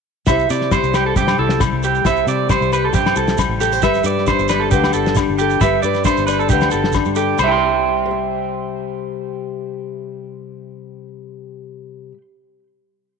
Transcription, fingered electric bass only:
0.27 C2
0.50 C3
0.83 C2
1.16 G2
1.39 C2
1.73 C2
2.05 C2
2.27 C3
2.61 C2
2.94 G2
3.16 C2
3.49 A1
3.82 G1
4.04 G2
4.39 G1
4.72 D2
4.94 G1
5.29 G1
5.61 G1
5.83 G2
6.18 G1
6.50 D2
6.73 G1
7.06 G2
7.39 C2

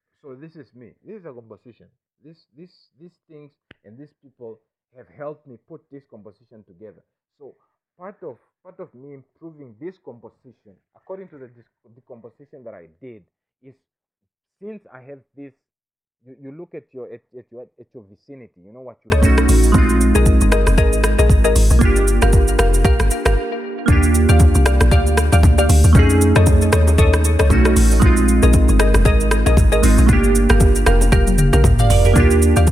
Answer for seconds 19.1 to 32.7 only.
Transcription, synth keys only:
Already playing: A3 C#4 D#4 G#4
19.22 A3 C#4 D#4 F#4
19.72 G#3 C4
19.76 D#4 F4
21.79 A#3 D4
21.83 F4 G4
23.86 A#3 D4
23.90 F4 G4
25.93 A3 C#4
25.97 D#4 G#4
27.49 A3 C#4 D#4 F#4
27.99 G#3 C4
28.04 D#4 F4
29.82 G#3 C4 D#4 F4
30.06 A3 D4
30.11 A#3 F4 G4
31.80 D5 F5
31.91 A#4 D5
32.06 G4 A#4
32.13 A#3 D4
32.18 F4 G4

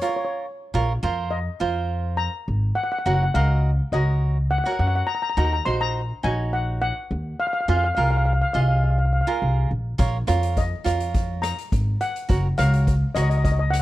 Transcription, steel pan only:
0.02 C#5
0.09 C#5
0.16 C#5
0.25 C#5
1.31 D#5
2.17 A#5
2.75 F#5
2.84 F#5
2.92 F#5
2.98 F#5
3.06 F#5
3.14 F#5
3.23 F#5
3.34 F5
3.93 D#5
4.51 F#5
4.58 F#5
4.64 F#5
4.72 F#5
4.80 F#5
4.88 F#5
4.96 F#5
5.07 A#5
5.15 A#5
5.22 A#5
5.30 A#5
5.38 A#5
5.45 A#5
5.53 A#5
5.65 C6
5.81 A#5
6.24 G#5
6.53 F#5
6.82 F#5
7.40 F5
7.47 F5
7.53 F5
7.61 F5
7.69 F5
7.77 F5
7.84 F5
7.95 F5
8.04 F5
8.11 F5
8.17 F5
8.26 F5
8.33 F5
8.41 F5
8.53 F5
8.61 F5
8.68 F5
8.77 F5
8.84 F5
8.91 F5
8.98 F5
9.05 F5
9.13 F5
9.21 F5
10.58 D#5
11.42 A#5
12.01 F#5
12.58 F5
13.15 D#5
13.22 D#5
13.30 D#5
13.37 D#5
13.44 D#5
13.52 D#5
13.59 D#5
13.71 F#5

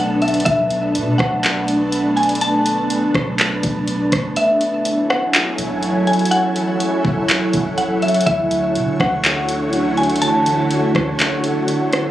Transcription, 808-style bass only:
Already playing: B1
0.46 B1
0.95 B2
1.19 B1
3.14 B1
3.64 B1
4.12 F#1
5.58 F#1
7.05 F#1
7.54 F#1
8.27 D2
8.75 D3
9.00 D2
10.95 D2

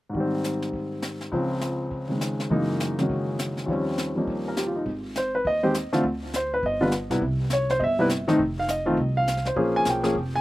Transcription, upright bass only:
4.86 G#1
5.45 D#2
5.93 muted upright bass stroke
6.03 D2
6.63 G1
7.10 B1
7.22 C2
7.80 G1
8.39 F1
8.97 C2
9.56 A#1
9.86 B1
10.15 F1

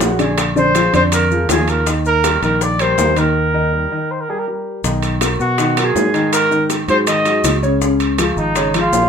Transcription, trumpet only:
0.01 F#4
0.20 G#4
0.58 C5
0.95 C5
1.14 A#4
1.50 G#4
1.69 A#4
2.07 A#4
2.44 A#4
2.62 D5
2.81 C5
3.19 A#4
4.11 C5
4.21 A#4
4.30 G#4
4.39 A#4
5.41 F#4
5.84 G#4
6.33 A#4
6.89 C5
7.08 D#5
8.38 D#4
8.81 F4

